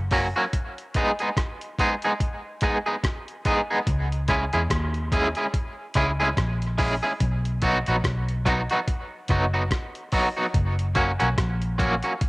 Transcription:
Already playing: F#1
0.11 F#3 A#3 C#4 F#4, kick, open hi-hat
0.36 F#3 A#3 C#4 F#4
0.53 kick, closed hi-hat
0.78 closed hi-hat
0.94 G#3 B3 D#4 G#4, kick, closed hi-hat
1.19 G#3 B3 D#4 G#4, closed hi-hat
1.37 kick, cross-stick, closed hi-hat
1.61 closed hi-hat
1.79 G#3 B3 D#4 G#4, kick, closed hi-hat
2.02 B3 D#4 G#4, closed hi-hat
2.07 G#3
2.20 kick, closed hi-hat
2.61 G#3 B3 D#4 G#4, kick, closed hi-hat
2.86 G#3 B3 D#4 G#4
3.04 kick, cross-stick, closed hi-hat
3.28 closed hi-hat
3.45 G#3 B3 D#4 G#4, kick, closed hi-hat
3.70 G#3 B3 D#4 G#4
3.87 C#2, kick, closed hi-hat
4.12 closed hi-hat
4.28 G#3 C#4 E4 G#4, kick, closed hi-hat
4.53 E2 G#3 C#4 E4 G#4, closed hi-hat
4.70 D#2, kick, cross-stick, closed hi-hat
4.94 closed hi-hat
5.12 G#3 C#4 E4 G#4, kick, closed hi-hat
5.35 G#3 C#4 E4 G#4, closed hi-hat
5.54 kick, closed hi-hat
5.94 C#2 G#3 C#4 E4 G#4, kick, cross-stick, closed hi-hat
6.20 G#3 C#4 E4 G#4
6.37 A#1, kick, cross-stick, closed hi-hat
6.62 closed hi-hat
6.78 G#3 C#4 E4 G#4, kick, open hi-hat
7.03 G#3 C#4 E4 G#4
7.20 B1, kick, closed hi-hat
7.45 closed hi-hat
7.62 F#3 B3 D#4 F#4, kick, closed hi-hat
7.86 A#1 F#3 B3 D#4 F#4, closed hi-hat
8.04 B1, kick, cross-stick, closed hi-hat
8.29 closed hi-hat
8.46 F#3 B3 D#4 F#4, kick, closed hi-hat
8.70 F#3 B3 D#4 F#4, closed hi-hat
8.88 kick, closed hi-hat
9.28 F#1 F#3 B3 D#4 F#4, kick, cross-stick, closed hi-hat
9.54 F#3 B3 D#4 F#4
9.71 kick, cross-stick, closed hi-hat
9.95 closed hi-hat
10.12 F#3 B3 D#4 F#4, kick, open hi-hat
10.37 F#3 B3 D#4 F#4
10.54 F#1, kick, closed hi-hat
10.79 closed hi-hat
10.95 F#3 A#3 C#4 F#4, kick, closed hi-hat
11.20 B1 F#3 A#3 C#4 F#4, closed hi-hat
11.38 A#1, kick, cross-stick, closed hi-hat
11.62 closed hi-hat
11.78 F#3 A#3 C#4 F#4, kick, closed hi-hat
12.03 F#3 A#3 C#4 F#4, closed hi-hat
12.21 kick, closed hi-hat

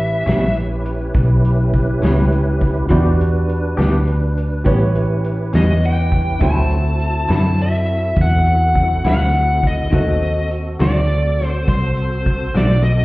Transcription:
Already playing: A1 C#4 E4 G4 B4 C#5 E5
0.26 A#1 A2 G3 B3 C#4, snare, closed hi-hat
0.57 closed hi-hat
0.85 closed hi-hat
1.14 B1, kick, closed hi-hat
1.45 closed hi-hat
1.74 kick, closed hi-hat
2.02 C#2 A2 G3 B3 C#4, snare, closed hi-hat
2.32 closed hi-hat
2.61 kick, closed hi-hat
2.88 E2 E3 B3 D4 F#4 G4 B4 D5, kick, closed hi-hat
3.21 closed hi-hat
3.49 closed hi-hat
3.77 D2 E3 B3 D4 G4, snare, closed hi-hat
4.07 closed hi-hat
4.37 closed hi-hat
4.64 A1 A2 G3 B3 C#4 E4 G4 B4 C#5, kick, closed hi-hat
4.95 closed hi-hat
5.24 closed hi-hat
5.53 E2 A2 G3 B3 C#4 D#5, snare, closed hi-hat
5.83 G5, closed hi-hat
6.12 kick, closed hi-hat
6.39 D2 D3 F#3 C4 E4 F#4 A4 C5 A5, kick, closed hi-hat
6.43 E4
6.71 closed hi-hat
6.99 closed hi-hat
7.29 F#2 D3 F#3 C4 E4 A5, snare, closed hi-hat
7.58 E5, closed hi-hat
7.87 closed hi-hat
8.16 E2, kick, closed hi-hat
8.21 F#5
8.46 closed hi-hat
8.75 kick, closed hi-hat
9.04 D2 D3 F#3 C4 E4, snare, closed hi-hat
9.09 F#5
9.34 closed hi-hat
9.63 D#5, kick, closed hi-hat
9.90 D#2 D#3 A3 C4 F#4 A4 C5, kick, closed hi-hat
10.23 closed hi-hat
10.51 closed hi-hat
10.79 D2 D#3 A3 C4 F#4 D5, snare, closed hi-hat
11.09 closed hi-hat
11.39 snare, closed hi-hat
11.45 C5
11.68 C2 C5, kick, closed hi-hat
11.97 closed hi-hat
12.26 kick, closed hi-hat
12.55 B1 D#3 A3 C4 F#4 D5, snare, closed hi-hat
12.84 D#5, closed hi-hat

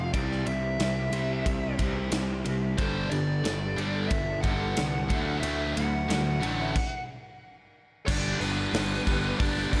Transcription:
Already playing: F1 F2 C3 F3 A3 C4 F4 F5
0.12 C2 C3 E3 G3 C4 G4 D5, kick, ride
0.32 snare
0.46 C2 C3 E3 G3 C4 G4 E5, ride
0.79 C2 C3 E3 G3 C4 G4, snare, ride
0.96 G3 C4 G4
1.12 C2 C3 G3 C4, muted clean electric guitar stroke, ride
1.30 G3 C4 G4
1.45 C2 C3 G3, kick, ride
1.62 G3 C4 G4
1.78 C2 C3 E3 G3 C4 G4, kick, ride
1.95 G3 C4 G4
2.11 C2 C3 E3 G3 C4 G4, snare, ride
2.28 G3 C4 G4
2.44 C2 C3 E3 G3 C4 G4, ride
2.77 G1 G2 D3 G3 D4 A4 C5, kick, ride
3.09 G1 G2 D3 G3 B3 D4 D5, ride
3.14 A4
3.45 G1 G2 D3 G3 B3 D4 A4, snare, ride
3.62 B3 D4 A4
3.77 G1 G2 D3 G3, muted clean electric guitar stroke, ride
3.95 B3 D4 A4
4.08 G1 G2 D3 E5, kick, ride
4.29 B3 D4 A4
4.41 G1 G2 D3 G3 B3 F#5, kick, ride
4.46 D4 A4
4.61 B3 D4 A4
4.76 C2 G2 D3 G3 B3 D4 A4, snare, ride
4.94 B3 D4 A4
5.09 D2 D3 F#3 A3 D4 E4, kick, ride
5.40 D2 D3 F#3 A3 D4 E5, ride
5.44 A3 D4 E4
5.74 D2 D3 F#3 A3 D4 F#5, ride
5.78 E4
6.08 D2 D3 F#3 A3 D4 E4, snare, ride
6.26 A3 D4 E4
6.41 A1 D3 F#3 A3 D4, muted clean electric guitar stroke, ride
6.60 A3 D4 E4
6.76 kick, crash
8.06 G1 G2 D3 G3 B3 D4 G4 D5 A5, kick, crash
8.40 G1 G2 D3 G3 B3 D4 B4, open hi-hat
8.73 G1 G2 D3 G3 B3 D4, snare, open hi-hat
9.07 G1 G2 D3 G3 B3 D4, kick, open hi-hat
9.39 G1 G2 D3 G3 B3 D4 D5, kick, open hi-hat
9.57 snare
9.72 D2 G2 D3 G3 B3 D4 D5, kick, open hi-hat

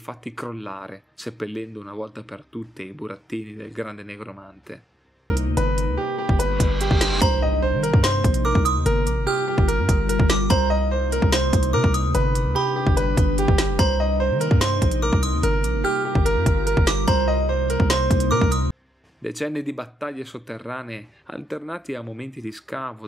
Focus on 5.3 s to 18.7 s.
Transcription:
Already playing: C2 C3 A#3 D#4
5.37 closed hi-hat
5.47 D2
5.57 G1 G3 D4 B4, closed hi-hat
5.78 closed hi-hat
5.88 D2
5.97 G4
6.18 G4
6.29 G1, kick
6.39 B4, closed hi-hat, reverse cymbal
6.60 G1, kick, closed hi-hat
6.81 G4, closed hi-hat
6.91 G1, kick
7.01 snare, closed hi-hat
7.11 F1
7.21 C2 C3 A#3 D#4 C5 A#5, kick, closed hi-hat, impact
7.42 D#5
7.62 C5
7.73 D#3
7.83 A#4, closed hi-hat
7.93 G2, kick
8.03 C5 C6, snare, closed hi-hat
8.24 A#1, kick, closed hi-hat
8.34 closed hi-hat
8.45 A#4 D6
8.55 C2, kick
8.65 D#6, closed hi-hat
8.76 D#2
8.86 G1 G3 F4 A#4, closed hi-hat
9.06 A#1, closed hi-hat
9.17 G1
9.27 G4 F6
9.48 G4
9.58 G1, kick
9.68 A#4, closed hi-hat
9.78 G2
9.89 G1, kick, closed hi-hat
10.09 A#4, closed hi-hat
10.20 G1, kick
10.30 D6, snare, closed hi-hat
10.50 C2 C3 A#3 D#4 C5 A#5, kick, closed hi-hat
10.70 D#5
10.91 C5
11.12 A#4, closed hi-hat
11.22 C2, kick
11.32 C5 C6, snare, closed hi-hat
11.53 C2, kick, closed hi-hat
11.63 closed hi-hat
11.73 C3 A#4 D6
11.84 C2, kick
11.94 D#6, closed hi-hat
12.04 D2
12.15 G1 G3 D4 B4, closed hi-hat
12.35 closed hi-hat
12.46 D2
12.55 G4 B5
12.76 G4
12.87 G1, kick
12.97 B4, closed hi-hat
13.17 G1, kick, closed hi-hat
13.38 G4, closed hi-hat
13.48 G1, kick
13.58 snare, closed hi-hat
13.69 F1
13.79 C2 C3 A#3 D#4 C5 A#5, kick, closed hi-hat
14.00 D#5
14.20 C5
14.30 D#3
14.40 A#4, closed hi-hat
14.51 G2, kick
14.61 C5 C6, snare, closed hi-hat
14.82 A#1, kick, closed hi-hat
14.91 closed hi-hat
15.02 A#4 D6
15.13 C2, kick
15.23 D#6, closed hi-hat
15.33 D#2
15.43 G1 G3 F4 A#4, closed hi-hat
15.64 A#1, closed hi-hat
15.74 G1
15.84 G4 F6
16.05 G4
16.15 G1, kick
16.25 A#4, closed hi-hat
16.36 G2
16.46 G1, kick, closed hi-hat
16.66 A#4, closed hi-hat
16.77 G1, kick
16.87 D6, snare, closed hi-hat
17.08 C2 C3 A#3 D#4 C5 A#5, kick, closed hi-hat
17.28 D#5
17.49 C5
17.70 A#4, closed hi-hat
17.80 C2, kick
17.90 C5 C6, snare, closed hi-hat
18.11 C2, kick, closed hi-hat
18.20 closed hi-hat
18.31 C3 A#4 D6
18.41 C2, kick
18.52 D#6, closed hi-hat
18.62 D2

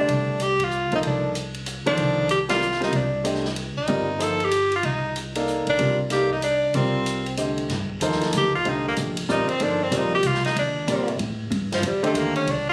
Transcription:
Already playing: D3 A3 G4 C5 D5
0.00 D4
0.08 C2, ride
0.40 G4, hi-hat pedal, ride
0.60 kick, ride
0.64 F4
0.71 hi-hat pedal
0.91 A#1 F3 A#3 D#4 A4 C5, ride
0.96 D#4
1.03 C2 D4, ride
1.35 hi-hat pedal, ride
1.54 ride
1.66 hi-hat pedal, ride
1.86 D#3 F3 A#3 D4 A4 C5, muted upright bass stroke, ride
1.97 C2, ride
2.29 G4, hi-hat pedal, ride
2.49 G3 C4 F4 A#4 D5, snare, ride
2.62 hi-hat pedal
2.72 snare
2.80 G3 C4 D#4 F4 A#4 C5, snare, ride
2.92 C2 D4, ride
3.24 A3 D4 G4 C5 D#5, hi-hat pedal, ride
3.34 snare
3.45 snare
3.56 ride
3.77 D#4, muted upright bass stroke
3.87 G1 G3 C4 F4 A#4 D5, ride
4.19 F3 A#3 D#4 A4 C5, hi-hat pedal, ride
4.40 G4, ride
4.51 hi-hat pedal, ride
4.72 ride
4.76 F4
4.83 C2 D#4, ride
5.16 hi-hat pedal, ride
5.35 A#3 D#4 A4 D5 F5, ride
5.47 hi-hat pedal
5.66 B1 D4, ride
5.79 C2 G3 C4 F4 A#4 D5, ride
6.10 A#3 D#4 G4 A4 D5 F5, snare, hi-hat pedal, ride
6.31 D#4, kick
6.42 D4, hi-hat pedal, ride
6.74 C2 G3 C4 F4 A#4 D5, ride
7.06 hi-hat pedal, ride
7.26 ride
7.37 D3 A3 G4 C5 D#5, hi-hat pedal, ride
7.58 ride
7.69 G2, snare, ride
7.89 kick
8.00 D#2 F3 A#3 D#4 A4 C5, hi-hat pedal, ride
8.12 snare
8.21 snare, ride
8.33 D2, hi-hat pedal, ride
8.38 G4
8.53 F4, muted upright bass stroke, kick
8.65 C2 D3 A3 G4 C5 D#5, ride
8.69 D#4
8.88 A#3
8.96 A#1, hi-hat pedal, ride
9.17 ride
9.29 A1 G3 C4 D#4 F4 A#4 D5, hi-hat pedal
9.49 C4, muted upright bass stroke, ride
9.60 G1 F3 A#3 D4 D#4 A4 C5, ride
9.83 C4
9.91 A#1 G3 C4 F4 A#4 D5, hi-hat pedal, ride
9.97 D#4
10.15 G4
10.23 C2 F4, hi-hat pedal, ride
10.34 snare
10.44 D#4, snare, ride
10.55 D#2 D4, ride
10.87 A#2 G3 C4 F4 A#4 D5, hi-hat pedal, ride
11.08 ride
11.19 A2, ride
11.50 G2, ride
11.72 F3, snare, ride
11.82 F2, hi-hat pedal, ride
11.87 G3
12.03 D3 A3 G4 C5 D#5, muted upright bass stroke, ride
12.14 D#2 A#3, hi-hat pedal, ride
12.36 C#4, ride
12.46 C2, ride
12.50 D4
12.69 F4

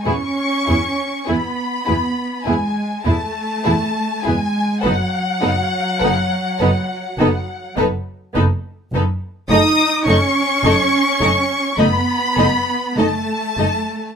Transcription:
0.03 E2 B3 C#4 E4 G#4 C#6
0.66 E2 B3 E4 G#4
1.27 E2 B3 E4 G#4 B5
1.85 E2 B3 E4 G#4
2.45 E2 G#3 B3 E4 G#4 G#5
3.04 E2 A3 B3 E4 G#4 A5
3.64 E2 B3 E4 G#4
4.22 E2 G#3 B3 E4 G#4 G#5
4.82 F#1 F#3 B3 D#4 A4 B4 F#5
5.41 F#1 B3 D#4 A4 B4
6.00 F#1 B3 D#4 A4 B4
6.60 F#1 B3 D#4 A4 B4
7.18 F#1 B3 D#4 A4 B4
7.75 F#1 B3 D#4 A4 B4
8.34 F#1 B3 D#4 A4 B4
8.93 F#1 B3 D#4 A4 B4
9.49 F#1 A3 D#4 A4 D#5 D#6
10.06 F#1 A3 C#4 D#4 A4 D#5 C#6
10.63 F#1 A3 D#4 A4 D#5
11.21 F#1 A3 D#4 A4 D#5
11.78 F#1 A3 B3 D#4 A4 D#5 B5
12.37 F#1 A3 D#4 A4 D#5
12.97 F#1 A3 D#4 A4 D#5 A5
13.57 F#1 A3 D#4 A4 D#5

